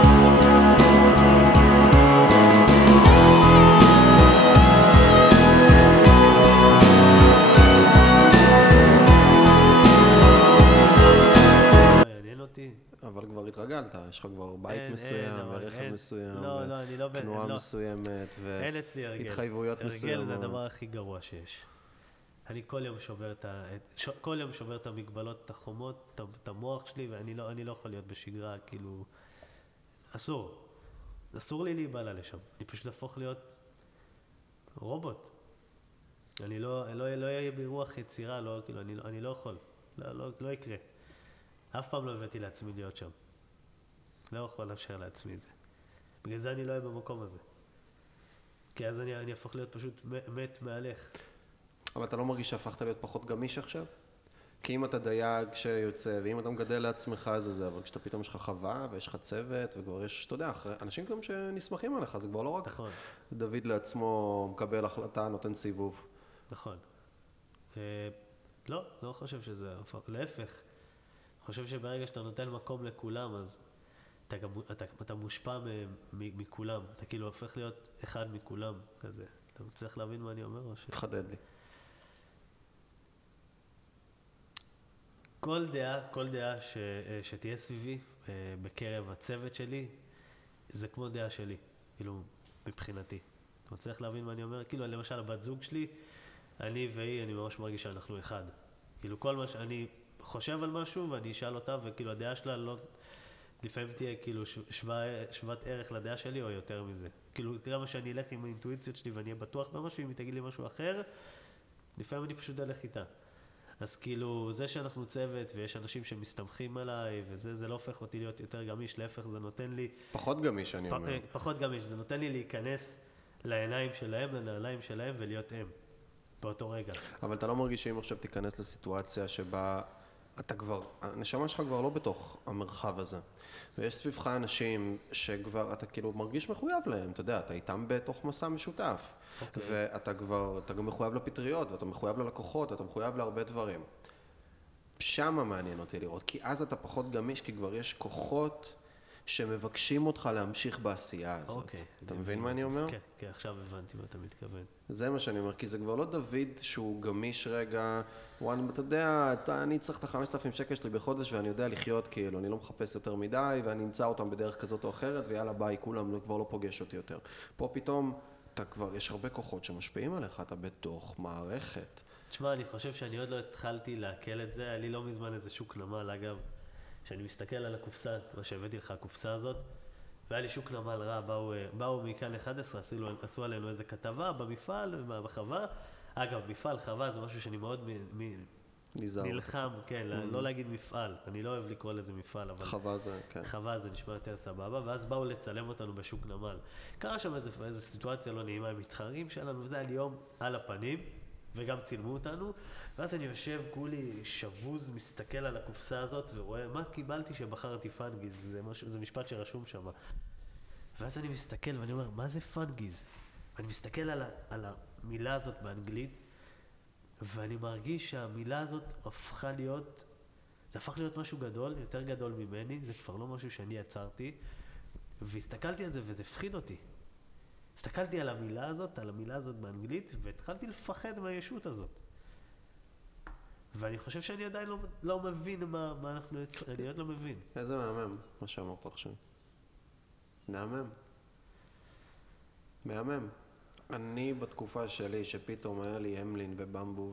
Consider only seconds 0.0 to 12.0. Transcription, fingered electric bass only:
X:1
M:4/4
L:1/8
Q:1/4=80
K:E
V:1 name="Fingered electric bass" clef=bass
C,, C,, C,, C,, C,, C, G,, C,, | E,,, E,,, B,,,2 B,,, E,,, E,,, E,,, | B,,, B,,, F,,2 F,, B,,, B,,, D,, | E,,, E,,, B,,,2 B,,, E,,, E,,, E,,, |]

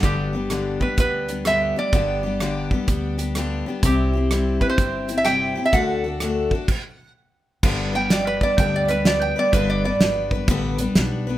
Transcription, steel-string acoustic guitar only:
X:1
M:4/4
L:1/8
Q:"Swing" 1/4=126
K:G
V:1 name="Steel-string acoustic guitar"
[G,,D,G,B,DG] [G,B,DG] [G,,D,G,B,DG] [G,B,DG] [G,B,DG] [G,B,DG] [G,,D,G,B,DG] [G,B,DG] | [G,,D,G,B,DG] [G,B,DG] [G,,D,G,B,DG] [G,B,DG] [G,B,DG] [G,B,DG] [G,,D,G,B,DG] [G,B,DG] | [C,G,CEG] [CEG] [C,G,CEG] [CEG] [G,CEG] [CEG] [C,G,CEG] [CEG] | [D,A,DFA] [DFA] [D,A,DFA] [DFA] z4 |
[G,,D,G,B,DB] [G,B,DB] [G,B,DB] [G,B,DB] [G,,D,G,B,DB] [G,B,DB] [G,B,DB] [G,B,DB] | [G,,D,G,B,DB] [G,B,DB] [G,B,DB] [G,B,DB] [G,,D,G,B,DB] [G,B,DB] [G,B,DB] [G,B,DB] |]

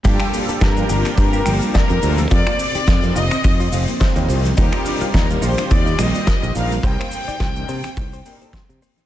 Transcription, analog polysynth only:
X:1
M:4/4
L:1/16
Q:"Swing 16ths" 1/4=106
K:Gm
V:1 name="Analog polysynth"
[G,B,DFA]4- [G,B,DFA] [G,B,DFG]8- [G,B,DFG] [G,B,DFA] z | [G,CEFB] z4 [G,CEFB] z6 [G,CEFc] [G,CEFc]2 z | [G,EFBd]4- [G,EFBd] [E,G,FG]8- [E,G,FG] [G,DEFB] z | [G,CDEB] z4 [G,CDEB] z4 [G,CDEB] [G,CDEA] z4 |]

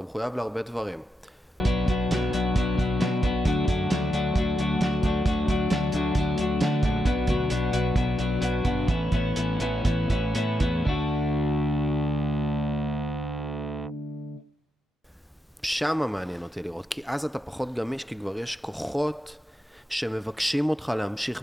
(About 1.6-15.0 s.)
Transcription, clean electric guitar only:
X:1
M:4/4
L:1/8
Q:1/4=132
K:D
V:1 name="Clean electric guitar"
[B,,F,B,DF] [B,,F,B,DF] [B,,F,B,DF] [B,,F,B,DF] [B,,F,B,DF] [B,,F,B,DF] [B,,F,B,DF] [B,,F,B,DF] | [D,F,A,DF] [D,F,A,DF] [D,F,A,DF] [D,F,A,DF] [D,F,A,DF] [D,F,A,DF] [D,F,A,DF] [D,F,A,DF] | [D,F,A,DF] [D,F,A,DF] [D,F,A,DF] [D,F,A,DF] [D,F,A,DF] [D,F,A,DF] [D,F,A,DF] [D,F,A,DF] | [B,,F,B,DF] [B,,F,B,DF] [B,,F,B,DF] [B,,F,B,DF] [B,,F,B,DF] [B,,F,B,DF] [B,,F,B,DF] [B,,F,B,DF] |
[A,,E,B,CE] [A,,E,B,CE] [A,,E,B,CE] [A,,E,B,CE] [A,,E,B,CE] [A,,E,B,CE] [A,,E,B,CE] [A,,E,B,CE] | [D,A,DF]8- | [D,A,DF]8 |]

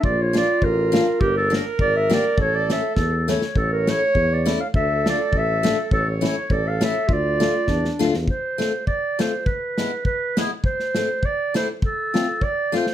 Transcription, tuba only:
X:1
M:2/4
L:1/16
Q:"Swing" 1/4=102
K:Dm
V:1 name="Tuba" clef=bass
B,,,4 A,,,4 | G,,,4 ^G,,,4 | A,,,4 E,,4 | A,,,4 E,,4 |
D,,4 A,,,4 | A,,,4 A,,,4 | D,,4 E,,2 D,, E,, | [K:F] z8 |
z8 | z8 | z8 |]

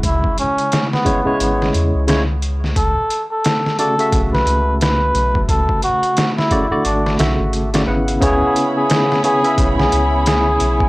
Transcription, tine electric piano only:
X:1
M:4/4
L:1/16
Q:"Swing 16ths" 1/4=88
K:C#phr
V:1 name="Tine electric piano"
[C,G,Ee]6 [C,G,Ec] [C,G,Ec]4- [C,G,Ec] [C,G,Ec] z3 | z6 [C,A,Fd] [C,A,Fe]8- [C,A,Fe]- | [C,A,Fe]6 [C,A,Fd] [D,A,Fd]3 [C,A,Fe]3 [C,A,Fd] [C,B,Ef]2 | [C,B,Ec]6 [C,B,Ec] [C,B,Ee]8- [C,B,Ee] |]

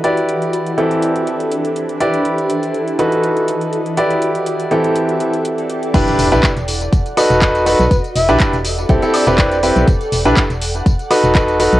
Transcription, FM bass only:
X:1
M:4/4
L:1/16
Q:"Swing 16ths" 1/4=122
K:Em
V:1 name="FM bass" clef=bass
z16 | z16 | z16 | E,,, z E,,, B,,, z E,,,3 E,,, z2 E,,,4 B,,, |
E,,, z E,,, B,,, z E,,,3 B,,, z2 E,,,4 B,,, | E,,, z E,,, B,,, z E,,,3 E,,, z2 E,,,4 B,,, |]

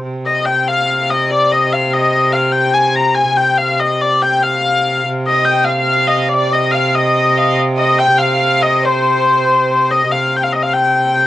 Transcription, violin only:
X:1
M:6/8
L:1/8
Q:3/8=96
K:Cm
V:1 name="Violin"
z6 | z6 | z6 | z6 |
z e2 f f2 | d e f e2 f | z e g f2 e | c4- c z |
z6 |]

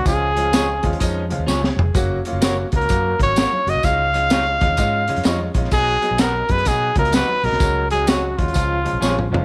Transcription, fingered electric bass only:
X:1
M:4/4
L:1/16
Q:"Swing" 1/4=127
K:C#mix
V:1 name="Fingered electric bass" clef=bass
C,,6 D,,2 E,,3 D,, C,,2 E,,,2 | F,,,2 z F,,,3 C,,2 F,,2 G,,,3 z F,,, ^B,,, | C,,6 D,,2 G,,3 F,, E,,2 A,,,2 | B,,,2 z B,,,3 F,,2 B,,2 C,,3 z B,,, ^B,,, |
C,,6 D,,2 C,,3 B,,, A,,,2 E,,,2 |]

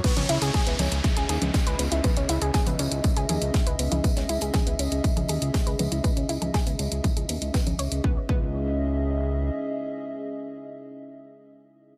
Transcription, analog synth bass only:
X:1
M:4/4
L:1/16
Q:1/4=120
K:C#m
V:1 name="Analog synth bass" clef=bass
z C,, C,, C,, z C,, C,, C,, z C,, D,, C,, z C,, C,, C,, | z C,, C,, C,, z C,, C,, C,, z C,, D,, C,, z C,, C,, C,, | z C,, C,, C,, z C,, C,, C,, z C,, D,, C,, z C,, C,, C,, | z C,, C,, C,, z C,, C,, C,, z C,, D,, C,, z C,, C,, C,, |
C,, z C,,8- C,,2 z4 | z16 |]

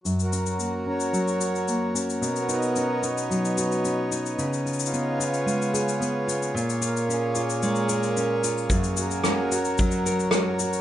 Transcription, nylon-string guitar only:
X:1
M:4/4
L:1/8
Q:1/4=111
K:F#
V:1 name="Nylon-string guitar"
F,, C A, C F, F A, C | B,, D C D F, F C D | C, E B, E G, G B, E | A,, E C E G, A C E |
F,, F C F F, A C F |]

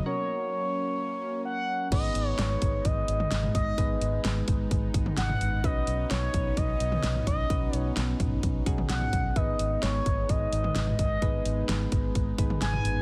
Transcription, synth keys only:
X:1
M:4/4
L:1/8
Q:1/4=129
K:G#m
V:1 name="Synth keys"
[CFAc]8 | [B,DGB]8 | [B,DGB]8 | [CDFB]8 |
[CDFB]4- [CDFB] [CDFG]3 | [B,DGB]8 | [B,DGB]4- [B,DGB] [B,DGB]3 |]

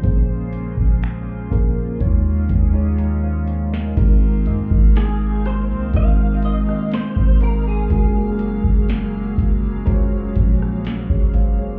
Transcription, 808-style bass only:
X:1
M:4/4
L:1/16
Q:1/4=61
K:Ab
V:1 name="808-style bass" clef=bass
B,,,3 B,,,3 B,,,2 E,,2 E,,6 | A,,,2 A,, A,,,4 C,, A,,,3 z2 A,,,3 | _G,,,3 G,,,3 G,,,2 G,,,2 B,,,3 G,,,3 |]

